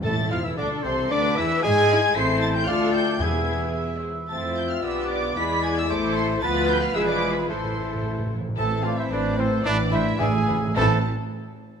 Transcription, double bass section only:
\new Staff \with { instrumentName = "Double bass section" } { \clef bass \time 2/4 \key a \minor \tempo 4 = 112 a,8 f,16 e,16 d,8 c,8 | d,8 e,8 gis,4 | a,,4 d,4 | e,4. r8 |
f,4 b,,4 | e,4 a,,4 | d,4 e,,4 | a,,4. r8 |
a,,4 a,,4 | a,,4 a,,4 | a,,8 r4. | }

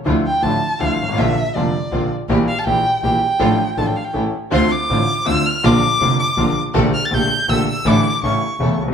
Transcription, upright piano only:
\new Staff \with { instrumentName = "Upright piano" } { \clef bass \time 3/4 \key d \minor \tempo 4 = 161 <d, d f a e'>8 r8 <a,, a, d f a e'>8 r8 <d, d f a e'>8 r32 g,,32 gis,,32 a,,32 | <bes,, bes, d f bes f'>8 r8 <f,, f, d f bes f'>8 r8 <bes,, bes, d f bes f'>8 r8 | <bes,, bes, e g bes g'>8 r8 <bes,, bes, e g bes g'>8 r8 <bes,, bes, e g bes g'>8 r8 | <a,, a, f a d' a'>8 r8 <a,, a, f a d' a'>8 r8 <a,, a, e a cis' a'>8 r8 |
<d, d a c' f'>8 r8 <a,, a, d a c' f'>8 r8 <d, d a c' f'>8 r8 | <bes,, bes, d f bes f'>8 r8 <f,, f, d f bes f'>8 r8 <bes,, bes, d f bes f'>8 r8 | <bes,, bes, d a bes g'>8 r8 <bes,, bes, d a bes g'>8 r8 <bes,, bes, d a bes g'>8 r8 | <a,, a, d e a e'>8 r8 <a,, a, cis e a e'>8 r8 <e,, e, cis e a e'>8 r32 b,,32 c,32 r32 | }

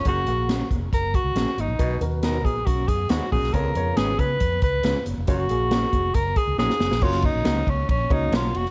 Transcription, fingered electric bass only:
\new Staff \with { instrumentName = "Fingered electric bass" } { \clef bass \time 4/4 \key fis \major \tempo 4 = 138 fis,,8 ais,,4 eis,,8 fis,,8. cis,16 ais,,16 r16 gis,,16 ais,,16 | b,,8 dis,4 ais,,8 b,,8 fis,8 dis,16 r16 ais,,16 b,,16 | cis,8 eis,8 gis,,8 cis8 eis,8 cis,8 cis,16 r16 fis,,16 eis,,16 | fis,,8 ais,,4 eis,,8 fis,,8 r16 cis,16 ais,,16 r16 fis,,16 ais,,16 |
fis,,8. ais,,16 cis,8 cis,8 ais,,8 cis,8 b,,8 eis,,8 | }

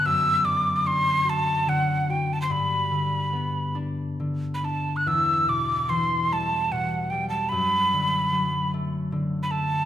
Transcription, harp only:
\new Staff \with { instrumentName = "Harp" } { \clef bass \time 3/4 \key d \mixolydian \tempo 4 = 73 fis,8 d8 d'8 fis'8 d8 fis'8 | g,8 d8 b8 d'8 d8 d'8 | e,8 b,8 e8 g8 b,8 g8 | fis,8 d8 fis8 a8 d8 a8 | }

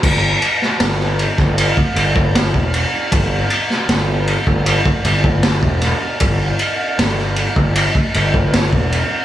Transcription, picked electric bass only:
\new Staff \with { instrumentName = "Picked electric bass" } { \clef bass \time 4/4 \key e \dorian \tempo 4 = 78 g,,8 r8 g,,8. g,,8 r16 g,,8. e,,8 r16 | g,,8 r8 g,,8. g,,8 r16 g,,8. e,,8 r16 | g,,8 r8 g,,8. g,,8 r16 g,,8. e,,8 r16 | }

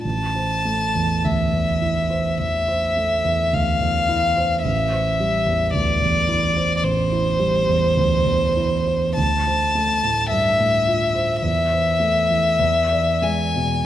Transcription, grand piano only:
\new Staff \with { instrumentName = "Grand piano" } { \clef bass \time 4/4 \key a \minor \tempo 4 = 53 a,,16 c''16 a16 e,16 d,16 e,16 e'16 c''16 e,16 c''16 a16 e,16 d,16 e,16 e'16 c''16 | a,,16 c''16 g16 e,16 d,16 e,16 e'16 c''16 a,,16 e'16 g16 e,16 d,16 e,16 e'16 c''16 | d,16 c''16 a16 a,16 g,16 a,16 f'16 c''16 e,16 c''16 a16 e16 e,16 d''16 gis16 b,16 | }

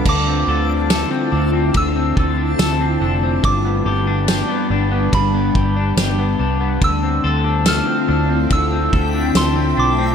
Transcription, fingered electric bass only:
\new Staff \with { instrumentName = "Fingered electric bass" } { \clef bass \time 4/4 \key d \dorian \tempo 4 = 71 d,8 d,8. r16 d,8 d,8 d,8 d,8 f,,8 | g,,8 g,,8. r16 g,,8 g,,8 g,,8 g,,8 c,8 | d,8 d,8. r16 d,8 d,8 d,8 d,8 b,,8 | }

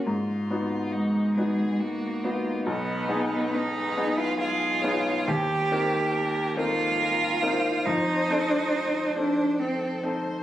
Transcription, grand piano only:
\new Staff \with { instrumentName = "Grand piano" } { \time 3/4 \key gis \dorian \tempo 4 = 69 gis,8 <b dis' fis'>4 <b dis' fis'>4 <b dis' fis'>8 | b,,8 <b dis' gis'>4 <b dis' gis'>4 <b dis' gis'>8 | \key c \dorian ees,8 <c' ees' bes'>4 <c' ees' bes'>4 <c' ees' bes'>8 | f,8 <c' ees' a'>4 <c' ees' a'>4 <c' ees' a'>8 | }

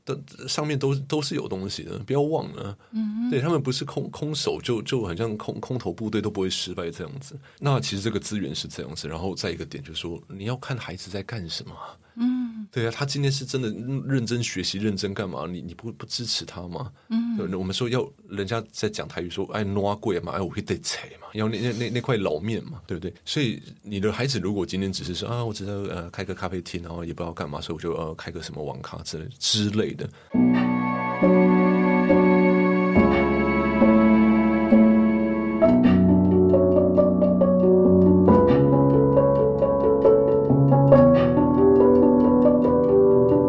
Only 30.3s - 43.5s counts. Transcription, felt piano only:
\new Staff \with { instrumentName = "Felt piano" } { \time 3/4 \key b \minor \tempo 4 = 68 << { r2. | r2. | e''4. d''8 cis''4 | b'2 a'4 |
cis''2 b'4 | } \\ { b,,4 <fis d' cis''>4 <fis d' cis''>4 | cis,4 <a e' cis''>4 <a e' cis''>4 | b,,16 fis,16 d'16 fis'16 cis''16 d''8 d''8 fis'16 fis,16 d'16 | cis,16 cis16 cis'16 a'16 cis''16 a'16 cis''16 a'16 cis''16 a'16 cis16 cis'16 |
e,16 b,16 d'16 g'16 b'16 d'16 b'16 d''8 g'16 b,16 d'16 | } >> }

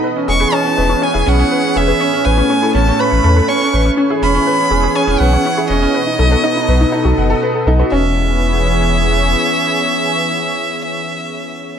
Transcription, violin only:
\new Staff \with { instrumentName = "Violin" } { \time 4/4 \key e \major \tempo 4 = 122 r8 cis'''8 a''4 gis''8 fis''4 e''8~ | e''8 gis''4 a''8 b''4 cis'''8. r16 | r8 b''4. gis''8 fis''4 dis''8~ | dis''2. r4 |
e''1~ | e''1 | }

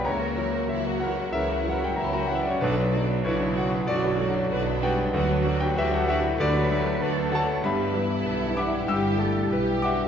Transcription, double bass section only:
\new Staff \with { instrumentName = "Double bass section" } { \clef bass \time 4/4 \key b \minor \tempo 4 = 95 cis,4 cis,4 cis,4 cis,4 | b,,4 b,,4 b,,4 b,,4 | d,4 d,4 d,4 d,4 | \key e \minor g,,4 b,,4 g,,4 b,,4 | }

